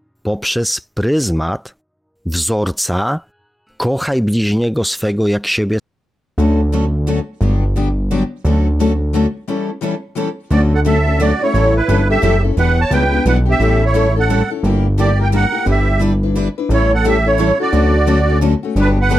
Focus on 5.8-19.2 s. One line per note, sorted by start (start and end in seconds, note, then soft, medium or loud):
6.38 7.20 D2 medium
6.38 6.59 D3 soft
6.38 6.59 F#3 medium
6.38 6.59 A3 medium
6.38 6.60 C#4 medium
6.38 6.59 F#4 medium
6.38 6.60 A4 medium
6.72 6.84 D3 medium
6.72 6.84 F#3 medium
6.72 6.84 A3 medium
6.72 6.84 C#4 medium
6.72 6.84 F#4 medium
6.72 6.84 A4 medium
7.08 7.19 D3 medium
7.08 7.19 F#3 medium
7.08 7.19 A3 medium
7.08 7.19 C#4 medium
7.08 7.19 F#4 medium
7.08 7.19 A4 medium
7.41 8.24 G1 medium
7.41 7.62 D3 medium
7.41 7.62 F#3 soft
7.41 7.63 B3 medium
7.41 7.63 D4 medium
7.41 7.63 G4 medium
7.76 7.87 D3 medium
7.76 7.87 F#3 medium
7.76 7.87 B3 medium
7.76 7.88 D4 medium
7.76 7.88 G4 medium
8.11 8.22 D3 medium
8.11 8.22 F#3 medium
8.11 8.22 B3 medium
8.11 8.22 D4 medium
8.11 8.23 G4 medium
8.44 9.27 D2 medium
8.44 8.66 D3 medium
8.44 8.67 F#3 medium
8.44 8.67 A3 medium
8.44 8.67 C#4 medium
8.44 8.67 F#4 medium
8.44 8.67 A4 medium
8.79 8.90 D3 medium
8.79 8.91 F#3 medium
8.79 8.91 A3 medium
8.79 8.91 C#4 medium
8.79 8.91 F#4 medium
8.79 8.92 A4 medium
9.13 9.25 D3 medium
9.13 9.25 F#3 medium
9.13 9.25 A3 medium
9.13 9.25 C#4 medium
9.13 9.25 F#4 medium
9.13 9.26 A4 medium
9.48 9.69 E3 medium
9.48 9.69 G3 medium
9.48 9.69 C#4 medium
9.48 9.69 E4 medium
9.48 9.70 A4 medium
9.81 9.93 E3 medium
9.81 9.93 G3 medium
9.81 9.93 C#4 medium
9.81 9.93 E4 medium
9.81 9.94 A4 medium
10.15 10.27 E3 medium
10.15 10.27 G3 medium
10.15 10.28 C#4 medium
10.15 10.28 E4 medium
10.15 10.28 A4 medium
10.50 11.33 D2 medium
10.50 10.72 D3 medium
10.50 10.72 F#3 medium
10.50 10.72 A3 medium
10.50 10.73 C#4 medium
10.50 10.61 F#4 medium
10.50 10.73 F#4 medium
10.50 10.73 A4 medium
10.50 10.62 D5 medium
10.74 10.79 A4 medium
10.74 10.80 F#5 medium
10.85 10.96 D3 medium
10.85 10.97 F#3 medium
10.85 10.97 A3 medium
10.85 10.97 C#4 medium
10.85 10.97 F#4 medium
10.85 10.97 A4 medium
10.85 11.19 A4 medium
10.85 11.22 E5 medium
11.06 11.19 A3 soft
11.06 11.19 C#4 soft
11.06 11.19 F#4 medium
11.20 11.31 D3 medium
11.20 11.31 F#3 medium
11.20 11.31 A3 medium
11.20 11.31 C#4 medium
11.20 11.31 F#4 medium
11.20 11.41 F#4 medium
11.20 11.32 A4 medium
11.20 11.43 D5 medium
11.41 11.54 A3 medium
11.41 11.53 C#4 soft
11.41 11.74 E4 medium
11.41 11.54 F#4 medium
11.41 11.74 C#5 medium
11.54 11.81 A1 medium
11.54 11.75 E3 medium
11.54 11.75 G3 medium
11.54 11.76 C#4 medium
11.54 11.76 E4 medium
11.54 11.76 A4 medium
11.76 12.08 E4 medium
11.76 12.08 B4 medium
11.88 12.18 G1 medium
11.88 12.00 E3 medium
11.88 12.00 G3 medium
11.88 12.00 C#4 medium
11.88 12.00 E4 medium
11.88 12.00 A4 medium
12.10 12.23 C#4 soft
12.10 12.23 E4 soft
12.10 12.42 G4 medium
12.10 12.23 A4 medium
12.10 12.42 E5 medium
12.23 12.52 F#1 medium
12.23 12.34 E3 medium
12.23 12.35 G3 medium
12.23 12.35 C#4 medium
12.23 12.35 E4 medium
12.23 12.35 A4 medium
12.43 12.57 C#4 soft
12.43 12.57 E4 medium
12.43 12.56 A4 medium
12.57 12.84 E1 medium
12.57 12.78 E3 medium
12.57 12.78 G3 medium
12.57 12.79 B3 medium
12.57 12.79 D4 medium
12.57 12.79 E4 medium
12.57 12.79 G4 medium
12.57 12.77 B4 medium
12.57 12.79 B4 medium
12.57 12.80 F#5 loud
12.80 12.91 C#5 medium
12.80 12.92 A5 loud
12.91 13.20 C#2 medium
12.91 13.03 E3 medium
12.91 13.03 G3 medium
12.91 13.03 B3 medium
12.91 13.03 D4 medium
12.91 13.03 E4 medium
12.91 13.03 G4 medium
12.91 13.03 B4 medium
12.91 13.24 B4 medium
12.91 13.24 G5 loud
13.12 13.25 B3 soft
13.12 13.25 D4 medium
13.12 13.25 G4 medium
13.25 13.55 B1 medium
13.25 13.37 E3 medium
13.25 13.37 G3 medium
13.25 13.37 B3 medium
13.25 13.37 D4 medium
13.25 13.38 E4 medium
13.25 13.38 G4 medium
13.25 13.36 B4 medium
13.25 13.38 B4 medium
13.25 13.37 F#5 medium
13.46 13.60 B3 soft
13.46 13.59 D4 soft
13.46 13.59 G4 medium
13.46 13.80 G4 medium
13.51 13.84 E5 medium
13.60 14.42 A1 medium
13.60 13.81 E3 medium
13.60 13.82 G3 medium
13.60 13.81 C#4 medium
13.60 13.81 E4 medium
13.60 13.82 A4 medium
13.83 14.14 E4 medium
13.83 14.16 C#5 medium
13.94 14.05 E3 medium
13.94 14.06 G3 medium
13.94 14.06 C#4 medium
13.94 14.06 E4 medium
13.94 14.06 A4 medium
14.16 14.29 C#4 soft
14.16 14.29 E4 medium
14.16 14.28 A4 medium
14.16 14.49 A4 medium
14.16 14.50 F#5 medium
14.29 14.40 E3 medium
14.29 14.41 G3 medium
14.29 14.41 C#4 medium
14.29 14.41 E4 medium
14.29 14.41 A4 medium
14.50 14.64 C#4 soft
14.50 14.63 E4 soft
14.50 14.63 A4 medium
14.63 15.46 G1 medium
14.63 14.85 D3 medium
14.63 14.85 G3 medium
14.63 14.85 A#3 medium
14.63 14.85 E4 medium
14.63 14.85 G4 medium
14.98 15.09 D3 medium
14.98 15.09 G3 medium
14.98 15.09 A#3 medium
14.98 15.10 E4 medium
14.98 15.18 G4 medium
14.98 15.10 G4 medium
14.98 15.18 D5 medium
15.19 15.32 A#3 soft
15.19 15.31 E4 medium
15.19 15.32 G4 medium
15.19 15.26 A#4 medium
15.23 15.28 G5 medium
15.32 15.43 D3 medium
15.32 15.43 G3 medium
15.32 15.44 A#3 medium
15.32 15.44 E4 medium
15.32 15.44 G4 medium
15.32 15.65 A#4 medium
15.36 15.66 F#5 loud
15.52 15.65 A#3 soft
15.52 15.65 E4 soft
15.52 15.65 G4 medium
15.65 16.49 G1 medium
15.65 15.87 G3 medium
15.65 15.87 D4 medium
15.65 15.87 E4 medium
15.65 15.99 G4 medium
15.65 15.88 B4 medium
15.71 16.01 E5 medium
15.99 16.11 G3 medium
15.99 16.12 D4 medium
15.99 16.12 E4 medium
15.99 16.12 B4 medium
16.23 16.36 D4 soft
16.23 16.36 E4 soft
16.23 16.35 B4 medium
16.36 16.47 G3 medium
16.36 16.47 D4 medium
16.36 16.47 E4 medium
16.36 16.48 B4 medium
16.58 16.70 D4 soft
16.58 16.70 E4 soft
16.58 16.70 B4 medium
16.69 17.52 A1 medium
16.69 16.91 E3 medium
16.69 16.91 G3 medium
16.69 16.92 C#4 medium
16.69 16.92 E4 medium
16.69 16.91 E4 medium
16.69 16.92 A4 medium
16.74 16.92 C#5 medium
16.94 17.05 A4 medium
16.94 17.06 F#5 loud
17.04 17.16 E3 medium
17.04 17.16 G3 medium
17.04 17.16 C#4 medium
17.04 17.16 E4 loud
17.04 17.25 G4 medium
17.04 17.16 A4 medium
17.04 17.28 E5 loud
17.26 17.38 C#4 soft
17.26 17.38 E4 soft
17.26 17.58 E4 medium
17.26 17.38 A4 medium
17.26 17.58 C#5 medium
17.39 17.50 E3 medium
17.39 17.50 G3 medium
17.39 17.50 C#4 medium
17.39 17.51 E4 medium
17.39 17.51 A4 loud
17.59 17.72 C#4 soft
17.59 17.73 E4 medium
17.59 18.38 F#4 medium
17.59 17.72 A4 medium
17.59 18.39 D5 medium
17.72 18.55 D2 medium
17.72 17.94 D3 medium
17.72 17.94 F#3 medium
17.72 17.94 A3 medium
17.72 17.94 C#4 medium
17.72 17.95 F#4 medium
17.72 17.95 A4 medium
18.06 18.18 D3 medium
18.06 18.18 F#3 medium
18.06 18.19 A3 medium
18.06 18.19 C#4 medium
18.06 18.19 F#4 medium
18.06 18.19 A4 medium
18.29 18.41 A3 soft
18.29 18.41 C#4 medium
18.29 18.41 F#4 medium
18.42 18.53 D3 medium
18.42 18.53 F#3 medium
18.42 18.53 A3 medium
18.42 18.53 C#4 medium
18.42 18.53 F#4 medium
18.42 18.53 A4 medium
18.63 18.76 A3 soft
18.63 18.76 C#4 soft
18.63 18.76 F#4 medium
18.76 19.18 G1 medium
18.76 18.97 D3 medium
18.76 18.98 F#3 medium
18.76 18.97 B3 medium
18.76 18.98 D4 medium
18.76 18.88 D4 medium
18.76 18.98 G4 medium
18.80 18.89 B4 medium
19.00 19.18 B4 medium
19.00 19.18 F#5 loud
19.09 19.18 D3 medium
19.09 19.18 F#3 medium
19.09 19.18 B3 medium
19.09 19.18 D4 medium
19.09 19.18 G4 medium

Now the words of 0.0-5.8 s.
Poprzez pryzmat wzorca kochaj bliźniego swego jak siebie